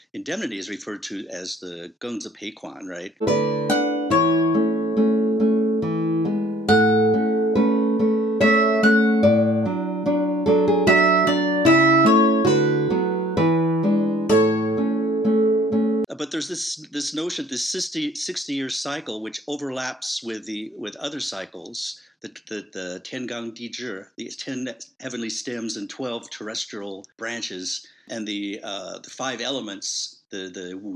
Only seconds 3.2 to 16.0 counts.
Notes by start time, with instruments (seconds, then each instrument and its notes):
3.27 nylon-string guitar D3 B4, mandolin D5
3.69 nylon-string guitar B3 D4, mandolin F#5
4.10 nylon-string guitar E3 E4, mandolin C#5
4.54 nylon-string guitar A3 C#4
4.97 nylon-string guitar A3 C#4
5.40 nylon-string guitar A3 C#4
5.82 nylon-string guitar E3
6.25 nylon-string guitar G#3 B3
6.68 nylon-string guitar A2 A4, mandolin F#5
7.14 nylon-string guitar A3 C#4
7.55 nylon-string guitar A3 C#4 B4
7.99 nylon-string guitar A3 C#4
8.41 nylon-string guitar A3 C#4 C#5, mandolin E5
8.83 nylon-string guitar A3 C#4, mandolin F#5
9.23 nylon-string guitar A2 D5
9.65 nylon-string guitar F#3 D4
10.06 nylon-string guitar F#3 D4
10.46 nylon-string guitar F#3 D4 A4
10.68 nylon-string guitar G#4
10.87 nylon-string guitar F#3 D4 F#4, mandolin E5
11.27 nylon-string guitar F#3 D4, mandolin D5
11.65 nylon-string guitar C#3 E4, mandolin E5
12.04 nylon-string guitar A3 C#4, mandolin C#5
12.45 nylon-string guitar D3 F#4, mandolin B4
12.90 nylon-string guitar F#3 B3
13.37 nylon-string guitar E3 B4
13.83 nylon-string guitar G#3 D4
14.29 nylon-string guitar A2 A4, mandolin C#5
14.77 nylon-string guitar A3 C#4
15.24 nylon-string guitar A3 C#4
15.72 nylon-string guitar A3 C#4